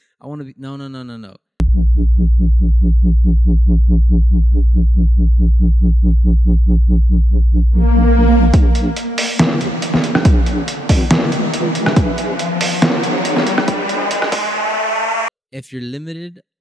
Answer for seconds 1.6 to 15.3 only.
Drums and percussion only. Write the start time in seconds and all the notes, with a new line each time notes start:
8.54 kick, closed hi-hat
8.75 closed hi-hat
8.97 closed hi-hat
9.18 open hi-hat
9.39 snare, closed hi-hat
9.61 closed hi-hat
9.82 closed hi-hat
9.94 snare
10.04 closed hi-hat
10.15 cross-stick
10.25 kick, closed hi-hat
10.46 closed hi-hat
10.68 closed hi-hat
10.89 kick, open hi-hat
11.11 snare, closed hi-hat
11.32 closed hi-hat
11.54 closed hi-hat
11.75 closed hi-hat
11.86 cross-stick
11.96 kick, closed hi-hat
12.18 closed hi-hat
12.39 closed hi-hat
12.61 open hi-hat
12.82 snare, closed hi-hat
13.03 closed hi-hat
13.25 closed hi-hat
13.36 snare
13.47 closed hi-hat
13.58 cross-stick
13.68 kick, closed hi-hat
13.89 closed hi-hat
14.11 closed hi-hat
14.22 cross-stick
14.32 kick, open hi-hat